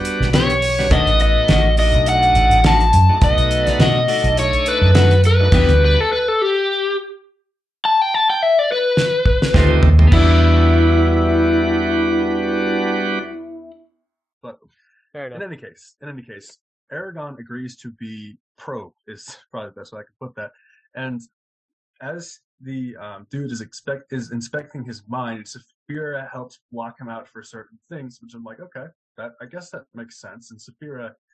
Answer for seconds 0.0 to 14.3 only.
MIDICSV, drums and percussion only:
0, 0, Header, 1, 2, 480
1, 0, Start_track
1, 0, Tempo, 576369
1, 759, Time_signature, 4, 2, 24, 8
1, 11942, End_track
2, 0, Start_track
2, 0, Title_t, "Drums"
2, 41, Note_on_c, 9, 42, 57
2, 124, Note_off_c, 9, 42, 0
2, 180, Note_on_c, 9, 38, 37
2, 263, Note_off_c, 9, 38, 0
2, 278, Note_on_c, 9, 42, 84
2, 283, Note_on_c, 9, 38, 103
2, 361, Note_off_c, 9, 42, 0
2, 366, Note_off_c, 9, 38, 0
2, 414, Note_on_c, 9, 42, 39
2, 497, Note_off_c, 9, 42, 0
2, 517, Note_on_c, 9, 46, 69
2, 600, Note_off_c, 9, 46, 0
2, 658, Note_on_c, 9, 38, 35
2, 741, Note_off_c, 9, 38, 0
2, 757, Note_on_c, 9, 42, 77
2, 759, Note_on_c, 9, 36, 107
2, 840, Note_off_c, 9, 42, 0
2, 842, Note_off_c, 9, 36, 0
2, 892, Note_on_c, 9, 42, 37
2, 975, Note_off_c, 9, 42, 0
2, 997, Note_on_c, 9, 42, 56
2, 1080, Note_off_c, 9, 42, 0
2, 1235, Note_on_c, 9, 42, 69
2, 1240, Note_on_c, 9, 38, 85
2, 1319, Note_off_c, 9, 42, 0
2, 1324, Note_off_c, 9, 38, 0
2, 1476, Note_on_c, 9, 46, 64
2, 1559, Note_off_c, 9, 46, 0
2, 1610, Note_on_c, 9, 42, 37
2, 1693, Note_off_c, 9, 42, 0
2, 1718, Note_on_c, 9, 42, 79
2, 1802, Note_off_c, 9, 42, 0
2, 1854, Note_on_c, 9, 42, 35
2, 1937, Note_off_c, 9, 42, 0
2, 1958, Note_on_c, 9, 42, 48
2, 2042, Note_off_c, 9, 42, 0
2, 2091, Note_on_c, 9, 42, 38
2, 2174, Note_off_c, 9, 42, 0
2, 2198, Note_on_c, 9, 42, 82
2, 2203, Note_on_c, 9, 38, 121
2, 2281, Note_off_c, 9, 42, 0
2, 2286, Note_off_c, 9, 38, 0
2, 2335, Note_on_c, 9, 42, 36
2, 2418, Note_off_c, 9, 42, 0
2, 2440, Note_on_c, 9, 42, 64
2, 2524, Note_off_c, 9, 42, 0
2, 2677, Note_on_c, 9, 42, 84
2, 2679, Note_on_c, 9, 36, 105
2, 2760, Note_off_c, 9, 42, 0
2, 2762, Note_off_c, 9, 36, 0
2, 2814, Note_on_c, 9, 42, 37
2, 2897, Note_off_c, 9, 42, 0
2, 2921, Note_on_c, 9, 42, 58
2, 3005, Note_off_c, 9, 42, 0
2, 3053, Note_on_c, 9, 42, 38
2, 3058, Note_on_c, 9, 38, 36
2, 3136, Note_off_c, 9, 42, 0
2, 3141, Note_off_c, 9, 38, 0
2, 3162, Note_on_c, 9, 42, 73
2, 3167, Note_on_c, 9, 38, 94
2, 3245, Note_off_c, 9, 42, 0
2, 3250, Note_off_c, 9, 38, 0
2, 3400, Note_on_c, 9, 46, 64
2, 3484, Note_off_c, 9, 46, 0
2, 3533, Note_on_c, 9, 42, 46
2, 3616, Note_off_c, 9, 42, 0
2, 3642, Note_on_c, 9, 42, 88
2, 3726, Note_off_c, 9, 42, 0
2, 3774, Note_on_c, 9, 42, 39
2, 3857, Note_off_c, 9, 42, 0
2, 3880, Note_on_c, 9, 42, 64
2, 3963, Note_off_c, 9, 42, 0
2, 4120, Note_on_c, 9, 42, 80
2, 4125, Note_on_c, 9, 38, 112
2, 4203, Note_off_c, 9, 42, 0
2, 4208, Note_off_c, 9, 38, 0
2, 4255, Note_on_c, 9, 42, 36
2, 4338, Note_off_c, 9, 42, 0
2, 4361, Note_on_c, 9, 42, 60
2, 4444, Note_off_c, 9, 42, 0
2, 4598, Note_on_c, 9, 42, 81
2, 4598, Note_on_c, 9, 49, 82
2, 4599, Note_on_c, 9, 36, 108
2, 4681, Note_off_c, 9, 42, 0
2, 4681, Note_off_c, 9, 49, 0
2, 4682, Note_off_c, 9, 36, 0
2, 4735, Note_on_c, 9, 42, 40
2, 4818, Note_off_c, 9, 42, 0
2, 7472, Note_on_c, 9, 38, 63
2, 7555, Note_off_c, 9, 38, 0
2, 7708, Note_on_c, 9, 36, 62
2, 7791, Note_off_c, 9, 36, 0
2, 7847, Note_on_c, 9, 38, 69
2, 7930, Note_off_c, 9, 38, 0
2, 7947, Note_on_c, 9, 36, 81
2, 7951, Note_on_c, 9, 38, 91
2, 8031, Note_off_c, 9, 36, 0
2, 8034, Note_off_c, 9, 38, 0
2, 8184, Note_on_c, 9, 43, 85
2, 8267, Note_off_c, 9, 43, 0
2, 8320, Note_on_c, 9, 43, 78
2, 8403, Note_off_c, 9, 43, 0
2, 8428, Note_on_c, 9, 36, 104
2, 8429, Note_on_c, 9, 49, 86
2, 8512, Note_off_c, 9, 36, 0
2, 8512, Note_off_c, 9, 49, 0
2, 11942, End_track
0, 0, End_of_file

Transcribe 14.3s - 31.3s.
But Fair in any case, in any case, Eragon agrees to be probed is probably the best way I could put that. And as the um, dude is expect is inspecting his mind, Saphira helps block him out for certain things, which I'm like, okay, that I guess that makes sense. And Saphira,